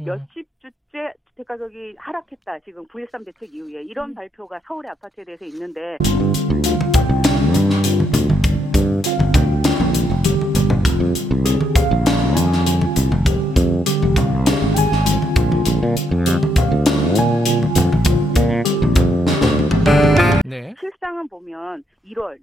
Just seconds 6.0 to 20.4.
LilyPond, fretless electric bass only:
\new Staff \with { instrumentName = "Fretless electric bass" } { \clef bass \time 4/4 \key f \dorian \tempo 4 = 100 g,,16 g,16 r16 d,8 r8 c,8. g,4 d,16 g,,16~ | g,,16 r16 g,8 r16 g,,16 d,8. bes,,8 f,,8 r16 g,,8 | f,,16 f,16 r16 c,8 r8 bes,,8. f,4 c,16 f,,16~ | f,,16 r16 f,8 r16 f,,16 c,8. aes,,8 aes,,8 r16 bes,,8 |
bes,,16 bes,16 r16 f,8 r8 d,8. bes,4 f,16 bes,,16~ | bes,,16 r16 bes,8 r16 bes,,16 f,8. d,8 aes,,16 g,,16 aes,,16 bes,,16 c,16 | }